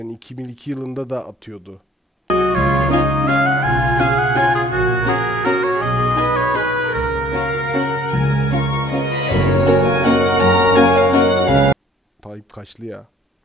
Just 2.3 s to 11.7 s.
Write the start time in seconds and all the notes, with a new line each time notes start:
Already playing: C3 F#3 G#3 D#4 F#4 G#4 D#5
2.39 F#4
2.55 C#2 C#3 F4 C#5
2.73 G#3
2.90 C#4 D#4 F4 D#5 G#5
3.10 F4
3.28 C#4 F4 G#4 F5 G#5
3.46 F4 F#5
3.63 B1 B2 F4 G#5
3.81 B3
3.99 C#4 F4 G#4 F5 G#5
4.17 F4 F#5
4.35 C#4 F4 C#5 G#5
4.54 F4 G#4
4.71 A#1 A#2 F#4
4.88 A#3
5.06 C#4 F#4 G#4 A#4 A#5
5.27 F#4
5.44 C#4 F#4 A#4 C#5 A#5
5.63 F#4 C#5
5.80 B1 B2 G#4 D#5
5.98 B3
6.16 D#4 G#4 B4 G#5
6.36 G#4 C#5
6.55 D#4 G#4 B4 G#5
6.76 G#4
6.93 C#2 C#3 A#4
7.13 A#3
7.32 C#4 F#4 F5
7.54 F#4
7.74 C#4 F#4 A#4 F#5
7.94 F#4
8.12 C#2 C#3 G#5
8.32 G#3
8.51 C#4 F4 C#6
8.72 F4
8.91 C#4 F4 G#4 B4 D#5
9.12 F4 B5
9.30 F#1 F#2 F#3 F#4 A#4 C#5, tam-tam
9.48 A#3
9.66 A#3 C#4 F#4 A#4
9.85 F#4 F5 G#5
10.04 A#3 C#4 D#4 F#4 A#4 C#5 F#5
10.23 F#4
10.40 F#1 F#2 C#4 F#5 A#5
10.58 A#3
10.75 A#3 C#4 F#4 A#4 F5 G#5
10.95 F#4 C#5 F5
11.13 A#3 C#4 D#4 F#4 A#4 F#5
11.30 F#4
11.46 C#2 C#3 G#3 C#4 G#4 B4 C#5 F5
11.63 G#3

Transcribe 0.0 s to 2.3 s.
Hani 2002 yılında da atıyordu.